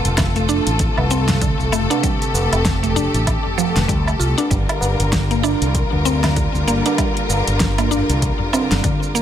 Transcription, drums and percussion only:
0.05 closed hi-hat, shaker
0.18 kick, snare, closed hi-hat, low woodblock, shaker
0.36 closed hi-hat, shaker
0.49 tabla tin, shaker
0.67 closed hi-hat, shaker
0.79 kick, closed hi-hat, shaker
0.98 tabla na, tabla ge, low woodblock
1.10 tabla tin, shaker
1.28 snare, closed hi-hat, tabla ge, shaker
1.42 kick, closed hi-hat, shaker
1.60 shaker
1.73 low woodblock, shaker
1.91 closed hi-hat, tabla na, shaker
2.03 kick, closed hi-hat, shaker
2.22 closed hi-hat, shaker
2.34 tabla na, shaker
2.53 closed hi-hat, low woodblock, shaker
2.65 kick, snare, closed hi-hat, shaker
2.84 closed hi-hat, shaker
2.96 tabla tin, tabla ge, shaker
3.14 closed hi-hat, shaker
3.27 kick, closed hi-hat, low woodblock, shaker
3.46 tabla ge
3.58 tabla na, tabla tin, shaker
3.76 snare, closed hi-hat, tabla tin, shaker
3.89 kick, closed hi-hat, tabla ge, shaker
4.07 low woodblock, shaker
4.21 shaker
4.38 closed hi-hat, tabla na, shaker
4.51 kick, closed hi-hat, shaker
4.69 closed hi-hat, low woodblock
4.81 tabla na, shaker
5.00 closed hi-hat, shaker
5.13 kick, snare, closed hi-hat, shaker
5.31 closed hi-hat, shaker
5.44 tabla tin, low woodblock, shaker
5.62 closed hi-hat, shaker
5.75 kick, closed hi-hat, shaker
5.92 tabla na, tabla ge
6.05 tabla tin, shaker
6.23 snare, closed hi-hat, tabla ge, low woodblock, shaker
6.37 kick, closed hi-hat, shaker
6.55 shaker
6.68 shaker
6.86 closed hi-hat, tabla na, shaker
6.98 kick, closed hi-hat, low woodblock, shaker
7.17 closed hi-hat
7.29 tabla na, shaker
7.48 closed hi-hat, shaker
7.60 kick, snare, closed hi-hat, shaker
7.78 closed hi-hat, low woodblock, shaker
7.91 tabla tin, tabla ge, shaker
8.10 closed hi-hat, shaker
8.22 kick, closed hi-hat, shaker
8.39 tabla ge
8.52 tabla na, tabla tin, low woodblock, shaker
8.71 snare, closed hi-hat, tabla tin, shaker
8.83 kick, closed hi-hat, tabla ge, shaker
9.03 shaker
9.15 shaker

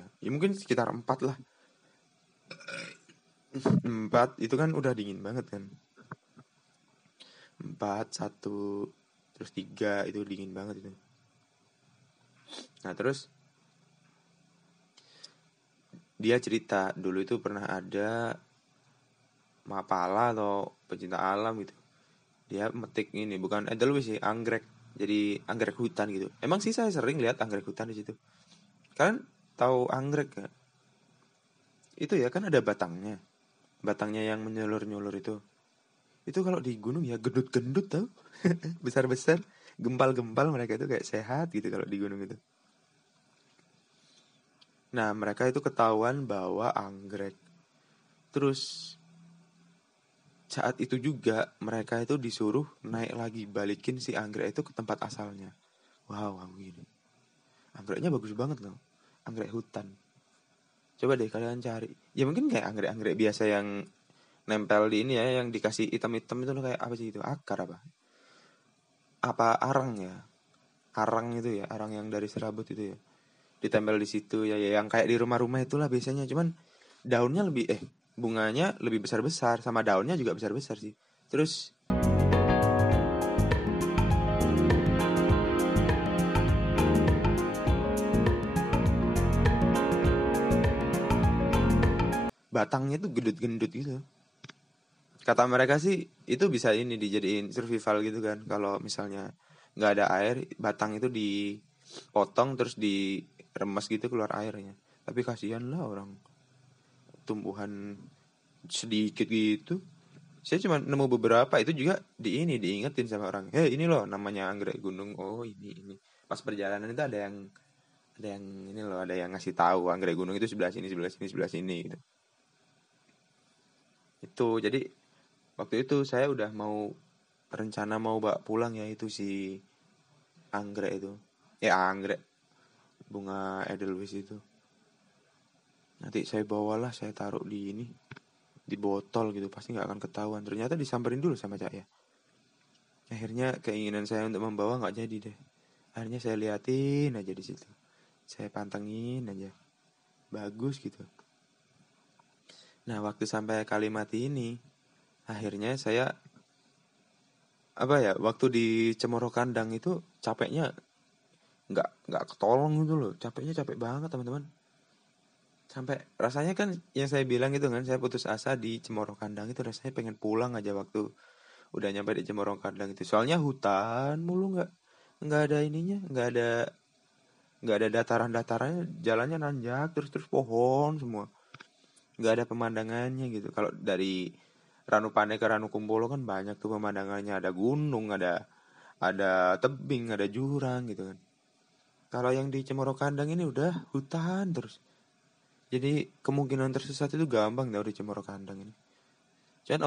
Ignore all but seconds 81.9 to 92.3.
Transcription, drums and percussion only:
81.90 high tom
82.03 high tom, cabasa
82.19 mid tom, cabasa
82.33 cross-stick, mid tom, cabasa
82.62 mid tom, cabasa
82.79 mid tom, cabasa
82.92 kick, cabasa
83.22 cabasa
83.38 high conga, cabasa
83.51 kick, cross-stick, cabasa
83.67 high conga
83.81 low conga, cabasa
83.98 cabasa, low woodblock
84.10 kick, cabasa
84.41 cabasa
84.57 cabasa
84.70 kick, cross-stick, cabasa
84.86 low conga
85.00 cabasa
85.17 low conga, cabasa
85.29 kick, cabasa
85.59 cabasa
85.76 high conga, cabasa
85.89 kick, cross-stick, cabasa
86.06 high conga
86.19 low conga, cabasa
86.35 cabasa, low woodblock
86.48 kick, cabasa
86.78 cabasa, low woodblock
86.95 high conga, cabasa
87.08 kick, cross-stick, cabasa
87.25 low woodblock
87.38 cabasa
87.54 cabasa
87.67 kick, cabasa
87.97 cabasa
88.13 high conga, cabasa
88.26 kick, cross-stick, cabasa
88.43 high conga
88.56 low conga, cabasa
88.73 cabasa, low woodblock
88.86 kick, cabasa
89.16 cabasa
89.33 cabasa
89.45 kick, cross-stick, cabasa
89.62 low conga
89.75 cabasa
89.92 low conga, cabasa
90.04 kick, cabasa
90.35 cabasa
90.50 high conga, cabasa
90.64 kick, cross-stick, cabasa
90.81 high conga
90.93 low conga, cabasa
91.10 cabasa, low woodblock
91.23 kick, cabasa
91.53 cabasa, low woodblock
91.70 high conga, cabasa
91.83 kick, cross-stick, cabasa
91.99 low woodblock
92.13 cabasa

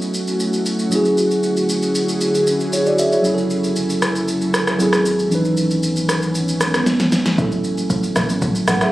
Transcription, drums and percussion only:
0.02 shaker
0.14 shaker
0.28 shaker
0.40 shaker
0.53 shaker
0.66 shaker
0.79 shaker
0.92 shaker
1.05 shaker
1.17 shaker
1.31 shaker
1.43 shaker
1.57 shaker
1.69 shaker
1.83 shaker
1.95 shaker
2.09 shaker
2.21 shaker
2.35 shaker
2.47 shaker
2.60 shaker
2.73 shaker
2.86 shaker
2.99 shaker
3.12 shaker
3.24 shaker
3.38 shaker
3.50 shaker
3.64 shaker
3.76 shaker
3.90 shaker
4.02 cross-stick, shaker
4.16 shaker
4.28 shaker
4.41 shaker
4.54 cross-stick, shaker
4.67 cross-stick, shaker
4.80 shaker
4.93 cross-stick, shaker
5.05 shaker
5.19 shaker
5.31 shaker
5.45 shaker
5.57 shaker
5.71 shaker
5.83 shaker
5.96 shaker
6.09 cross-stick, shaker
6.22 shaker
6.35 shaker
6.48 shaker
6.61 cross-stick, shaker
6.74 cross-stick, shaker
6.86 snare, shaker
7.00 snare, shaker
7.12 snare, shaker
7.26 snare, shaker
7.38 kick, low conga, shaker
7.52 high conga, shaker
7.64 shaker
7.78 high conga, shaker
7.90 kick, shaker
8.03 high conga, shaker
8.16 cross-stick, high conga, shaker
8.29 shaker
8.42 kick, low conga, shaker
8.55 shaker
8.68 cross-stick, high conga, shaker
8.81 cross-stick, shaker

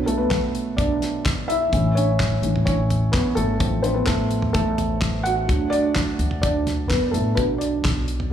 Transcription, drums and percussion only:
0.08 closed hi-hat
0.31 kick, snare, clap, closed hi-hat
0.55 closed hi-hat
0.78 kick, closed hi-hat
1.02 snare, closed hi-hat
1.26 kick, snare, clap, closed hi-hat
1.50 closed hi-hat
1.73 kick, closed hi-hat
1.97 closed hi-hat
2.20 kick, snare, clap, closed hi-hat
2.43 closed hi-hat
2.56 floor tom
2.67 kick, closed hi-hat
2.90 closed hi-hat, floor tom
3.14 kick, snare, clap, closed hi-hat
3.37 closed hi-hat
3.60 kick, closed hi-hat
3.84 closed hi-hat
4.07 kick, snare, clap, closed hi-hat
4.31 closed hi-hat
4.42 floor tom
4.54 kick, closed hi-hat
4.78 closed hi-hat, floor tom
5.02 kick, snare, clap, closed hi-hat
5.26 closed hi-hat
5.49 kick, closed hi-hat
5.73 closed hi-hat
5.95 kick, snare, clap, closed hi-hat
6.19 closed hi-hat
6.31 floor tom
6.43 kick, closed hi-hat
6.67 snare, closed hi-hat, floor tom
6.90 kick, snare, clap, closed hi-hat
7.14 closed hi-hat
7.37 kick, closed hi-hat
7.61 closed hi-hat
7.85 kick, snare, clap, closed hi-hat
8.08 closed hi-hat
8.20 floor tom

